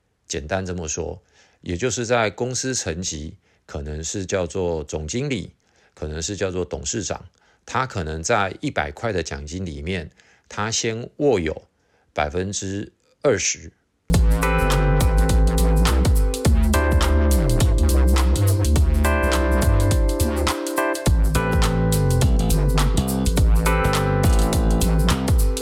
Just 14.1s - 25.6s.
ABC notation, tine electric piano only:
X:1
M:4/4
L:1/8
Q:"Swing 16ths" 1/4=104
K:Am
V:1 name="Tine electric piano"
[CGAB] [CGAB]6- [CGAB] | z [DEGc]6- [DEGc]- | [DEGc] [DEGc]6 [DEGc] | z [CGAB]6- [CGAB]- |
[CGAB] [CGAB]6- [CGAB] |]